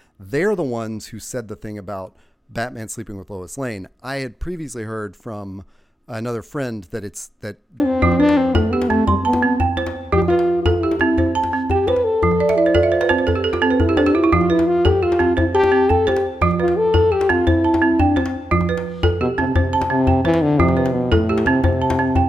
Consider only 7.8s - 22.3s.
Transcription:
Already playing: balafon C5 G5
7.85 french horn C4
8.02 balafon F3 F4, djembe bass
8.12 djembe tone
8.19 french horn D4, balafon B4
8.29 djembe slap
8.37 french horn C4
8.54 french horn A3, balafon A4, djembe slap, djembe tone, djembe bass
8.71 french horn B3, balafon G4
8.82 djembe slap
8.89 french horn A3, balafon C4, djembe slap, djembe tone
8.99 djembe slap
9.07 french horn G3, balafon C6, djembe slap, djembe bass
9.25 french horn B3, balafon A5
9.33 djembe slap, djembe tone
9.43 balafon C4
9.60 balafon G5, djembe slap, djembe bass
9.77 balafon C5, djembe tone
9.86 djembe slap
10.12 balafon F3 F4, french horn G4, djembe bass
10.22 djembe slap, djembe tone
10.28 french horn F4, balafon B4, djembe slap
10.39 djembe slap
10.63 french horn F4, balafon A4, djembe tone, djembe bass
10.81 french horn E4, balafon G4
10.91 djembe slap
10.98 balafon C4, french horn E4, djembe tone
11.09 djembe slap
11.18 balafon C5, djembe slap, djembe bass
11.26 djembe slap
11.35 balafon A5
11.43 djembe slap, djembe tone
11.53 balafon C4
11.61 djembe slap
11.70 french horn G4, balafon G5, djembe slap, djembe bass
11.87 french horn B4, balafon C5, djembe tone
11.96 djembe slap
12.04 french horn A4
12.23 balafon F3, djembe bass
12.31 djembe slap, djembe tone
12.40 balafon D5, djembe slap
12.49 balafon E5, djembe slap
12.57 french horn E4, balafon D5
12.66 balafon C5
12.75 french horn F4, balafon A4 D5, djembe tone, djembe bass
12.83 balafon E5
12.92 balafon C5
13.01 balafon B4, djembe slap
13.09 balafon C4 C5, djembe tone
13.18 balafon C5, djembe slap
13.27 balafon A4, djembe slap, djembe bass
13.36 balafon G4, djembe slap
13.44 balafon A4
13.53 balafon F4, djembe slap, djembe tone
13.62 balafon C4 A4, french horn C4
13.70 balafon B4
13.80 french horn E4, balafon A4, djembe slap, djembe bass
13.89 balafon G4
13.97 french horn D4, balafon A4 C5, djembe tone
14.06 balafon G4, djembe slap
14.15 french horn E4, balafon F4
14.24 balafon E4
14.32 balafon F3 F4, french horn F4, djembe bass
14.41 djembe slap, djembe tone
14.50 french horn E4, balafon B4, djembe slap
14.59 djembe slap
14.67 french horn F4
14.85 french horn G4, balafon A4, djembe tone, djembe bass
15.03 french horn F4, balafon G4
15.12 djembe slap
15.19 balafon C4, djembe tone
15.37 french horn E4, balafon C5, djembe slap, djembe bass
15.46 djembe slap
15.54 french horn G4, balafon A5
15.64 djembe slap, djembe tone
15.72 balafon C4
15.81 djembe slap
15.89 french horn A4, balafon G5, djembe slap, djembe bass
16.07 french horn G4, balafon C5, djembe tone
16.16 djembe slap
16.41 balafon F3 F4, djembe slap, djembe bass
16.51 djembe tone
16.60 french horn F4, balafon B4
16.68 djembe slap
16.77 french horn A4
16.86 djembe slap
16.94 balafon A4, djembe slap, djembe tone, djembe bass
17.12 balafon G4, french horn G4
17.21 djembe slap
17.29 balafon C4, french horn F4, djembe slap, djembe tone
17.39 djembe slap
17.47 french horn E4, balafon C5, djembe slap, djembe bass
17.65 balafon A5, djembe slap
17.74 djembe slap, djembe tone
17.82 balafon C4
17.91 djembe slap
18.00 french horn D4, balafon G5, djembe slap, djembe bass
18.16 french horn C4, balafon C5, djembe slap, djembe tone
18.26 djembe slap
18.51 balafon F3 F4, djembe bass
18.61 djembe slap, djembe tone
18.69 balafon B4, djembe slap
18.77 djembe slap
19.03 balafon A4, djembe tone, djembe bass
19.20 french horn B2, balafon G4
19.38 french horn C3, balafon C4, djembe tone
19.47 french horn C3, djembe slap
19.54 french horn C3, balafon C5, djembe slap, djembe bass
19.62 french horn C3, djembe slap
19.69 french horn C3, balafon A5
19.76 french horn C3
19.81 djembe slap, djembe tone
19.90 french horn C3, balafon C4
19.99 djembe slap
20.07 balafon G5, djembe slap, djembe bass
20.25 french horn E3, balafon C5, djembe tone
20.34 djembe slap
20.42 french horn D3
20.59 french horn C3, balafon F3 F4, djembe bass
20.68 djembe slap, djembe tone
20.77 balafon B4, djembe slap
20.86 djembe slap
20.93 french horn B2
21.12 french horn A2, balafon A4, djembe tone, djembe bass
21.29 balafon G4
21.38 djembe slap
21.46 french horn C3, balafon C4, djembe tone
21.55 djembe slap
21.64 french horn C3, balafon C5, djembe slap, djembe bass
21.73 djembe slap
21.82 balafon A5
21.90 djembe slap, djembe tone
21.99 balafon C4
22.07 djembe slap
22.15 balafon G5, djembe slap, djembe bass

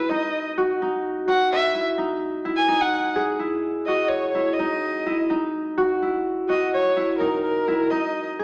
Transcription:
Already playing: harp E4 F#4 G#4, violin B4
0.09 harp D#4, violin D#5
0.58 harp F#4
0.82 harp D#4
1.28 harp F#4, violin F#5
1.52 violin E5
1.75 harp E4
1.98 harp D#4
2.45 harp E4
2.57 violin G#5
2.68 harp D#4
2.81 violin F#5
3.16 harp G#4
3.39 harp E4
3.87 harp F#4, violin D#5
4.08 violin C#5
4.30 violin C#5
4.35 harp E4
4.53 violin D#5
4.59 harp D#4
5.06 harp E4
5.30 harp D#4
5.78 harp F#4
6.02 harp E4
6.49 harp F#4, violin D#5
6.74 violin C#5
6.97 harp E4
7.18 harp D#4, violin A#4
7.43 violin A#4
7.68 harp E4
7.91 harp D#4, violin D#5
8.39 harp G#4

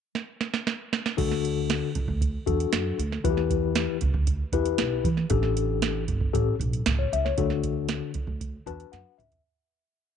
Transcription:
0.15 snare
0.41 snare
0.54 snare
0.67 snare
0.93 snare
1.06 snare
1.17 upright bass D2, tine electric piano D3 D4 F#4 A4, kick, crash
1.32 snare
1.45 closed hi-hat
1.70 snare, closed hi-hat
1.95 upright bass C#2, kick, closed hi-hat
2.08 upright bass D2, kick
2.21 kick, closed hi-hat
2.46 upright bass E2, tine electric piano D4 F#4 A4, kick, closed hi-hat
2.60 closed hi-hat
2.73 upright bass F#2, snare, closed hi-hat
2.99 upright bass D2, closed hi-hat
3.12 snare
3.24 upright bass E2, tine electric piano E3 E4 F#4 B4, kick, closed hi-hat
3.30 tine electric piano G4
3.37 snare
3.50 kick, closed hi-hat
3.75 snare, closed hi-hat
4.01 upright bass C#2, kick, closed hi-hat
4.14 upright bass D2, kick
4.27 kick, closed hi-hat
4.52 upright bass E2, tine electric piano E4 G4 B4, kick, closed hi-hat
4.65 closed hi-hat
4.78 upright bass B1, snare, closed hi-hat
5.04 upright bass E3, kick, closed hi-hat
5.17 snare
5.30 upright bass A1, tine electric piano A2 D4 G4 A4, kick, closed hi-hat
5.43 snare
5.57 closed hi-hat
5.82 snare, closed hi-hat
6.08 upright bass G1, kick, closed hi-hat
6.21 kick
6.34 upright bass A1, tine electric piano A2 C#4 G4 A4, kick, closed hi-hat
6.59 upright bass B1, kick, closed hi-hat
6.73 closed hi-hat
6.86 upright bass C#2, snare, closed hi-hat
6.99 tine electric piano C#5
7.12 upright bass C#2, tine electric piano E5, closed hi-hat
7.25 tine electric piano C#5, snare
7.38 upright bass D2, tine electric piano D3 D4 F#4 A4, kick, closed hi-hat
7.50 snare
7.63 kick, closed hi-hat
7.89 snare, closed hi-hat
8.14 upright bass C#2, kick, closed hi-hat
8.27 upright bass D2, kick
8.41 kick, closed hi-hat
8.66 upright bass E2, tine electric piano D4 F#4 B4 A5, kick, closed hi-hat
8.80 closed hi-hat
8.92 upright bass F#2, tine electric piano F#5, snare, closed hi-hat
9.18 upright bass C#2, tine electric piano E5, closed hi-hat, mid tom
9.32 closed hi-hat, floor tom

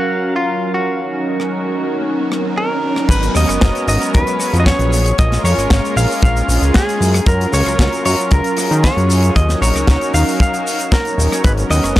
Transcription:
Already playing: analog synth pad F#3 C#4 A#4 F5, string section F#3 A#4 F5, clean electric guitar F#4, riser
0.36 clean electric guitar F4
0.74 clean electric guitar F#4
1.00 string section D#3 C#4 F#4, analog synth pad F#3 C#4 D#4 A#4
1.40 cross-stick
2.32 cross-stick
2.58 clean electric guitar A#4
2.96 cross-stick
3.08 analog synth bass G#1, analog synth pad F#3 B3 C#4 A#4, string section G#3 B3 F#4 C#5 A#5, clean electric guitar B4, kick, closed hi-hat, crash, shaker
3.23 closed hi-hat, shaker
3.35 analog synth bass D#2, clean electric guitar D#5, cross-stick, open hi-hat, shaker
3.49 analog synth bass F#1, cross-stick, closed hi-hat, shaker
3.61 analog synth bass F#1, kick, snare, closed hi-hat, shaker
3.75 closed hi-hat, shaker
3.87 analog synth bass G#1, clean electric guitar D#5, open hi-hat, shaker
4.02 closed hi-hat, shaker
4.14 analog synth bass D#2, clean electric guitar B4, kick, closed hi-hat, shaker
4.27 closed hi-hat, shaker
4.39 analog synth pad F#3 B3 C#4 G#4, cross-stick, open hi-hat, shaker
4.53 analog synth bass F2, closed hi-hat, shaker
4.60 clean electric guitar D#5
4.66 clean electric guitar C#5, kick, snare, closed hi-hat, shaker
4.79 analog synth bass A#1, closed hi-hat, shaker
4.92 string section A#3 G#4, open hi-hat, shaker
5.06 closed hi-hat, shaker
5.17 analog synth bass A#1, analog synth pad G#3 C#4 F4 A#4, clean electric guitar D#5, kick, closed hi-hat, shaker
5.32 snare, closed hi-hat, shaker
5.44 analog synth bass F2, clean electric guitar C#5, cross-stick, open hi-hat, shaker
5.58 analog synth bass G#1, cross-stick, closed hi-hat, shaker
5.70 analog synth bass G#1, kick, snare, closed hi-hat, shaker
5.85 closed hi-hat, shaker
5.96 analog synth bass A#1, clean electric guitar F5, open hi-hat, shaker
6.10 open hi-hat, shaker
6.22 analog synth bass A#1, clean electric guitar F5, kick, closed hi-hat, shaker
6.37 closed hi-hat, shaker
6.48 analog synth bass A#1, analog synth pad G#3 C#4 F4 G#4, open hi-hat, shaker
6.62 analog synth bass C#2, closed hi-hat, shaker
6.74 clean electric guitar G#4, kick, snare, closed hi-hat, shaker
6.89 closed hi-hat, shaker
7.01 analog synth bass F#2, string section F#3 F4 A#4, open hi-hat, shaker
7.14 cross-stick, closed hi-hat, shaker
7.26 analog synth bass F#2, analog synth pad F#3 C#4 F4 A#4, clean electric guitar A#4, kick, closed hi-hat, shaker
7.41 closed hi-hat, shaker
7.53 analog synth bass C#2, clean electric guitar C#5, cross-stick, open hi-hat, shaker
7.66 analog synth bass C#2, cross-stick, closed hi-hat, shaker
7.79 analog synth bass C#2, kick, snare, closed hi-hat, shaker
7.93 closed hi-hat, shaker
8.05 analog synth bass F#2, clean electric guitar C#5, open hi-hat, shaker
8.18 closed hi-hat, shaker
8.31 analog synth bass C#2, clean electric guitar A#4, kick, closed hi-hat, shaker
8.44 closed hi-hat, shaker
8.56 analog synth pad F#3 C#4 F4 G#4, cross-stick, open hi-hat, shaker
8.71 analog synth bass D#3, closed hi-hat, shaker
8.84 clean electric guitar C#5, kick, snare, closed hi-hat, shaker
8.97 analog synth bass F#2, closed hi-hat, shaker
9.10 open hi-hat, shaker
9.23 closed hi-hat, shaker
9.35 analog synth bass D#2, analog synth pad F#3 C#4 D#4 A#4, string section D#4 F#4 C#5, clean electric guitar D#5, kick, closed hi-hat, shaker
9.49 snare, closed hi-hat, shaker
9.62 analog synth bass A#1, clean electric guitar C#5, cross-stick, open hi-hat, shaker
9.75 analog synth bass C#2, cross-stick, closed hi-hat, shaker
9.87 analog synth bass C#2, kick, snare, closed hi-hat, shaker
10.01 closed hi-hat, shaker
10.14 analog synth bass D#2, clean electric guitar F5, open hi-hat, shaker
10.28 open hi-hat, shaker
10.40 clean electric guitar F5, kick, closed hi-hat, shaker
10.54 closed hi-hat, shaker
10.67 open hi-hat, shaker
10.79 closed hi-hat, shaker
10.92 clean electric guitar A#4, kick, snare, closed hi-hat, shaker
11.05 analog synth pad F#3 C#4 D#4 C#5, closed hi-hat, shaker
11.18 analog synth bass D#1, open hi-hat, shaker
11.32 cross-stick, closed hi-hat, shaker
11.43 analog synth bass G#1, analog synth pad F#3 B3 C#4 A#4, string section G#3 B3 F#4 A#5, clean electric guitar B4, kick, closed hi-hat, shaker
11.58 closed hi-hat, shaker
11.70 analog synth bass D#2, clean electric guitar D#5, cross-stick, open hi-hat, shaker
11.84 analog synth bass F#1, cross-stick, closed hi-hat, shaker
11.96 snare

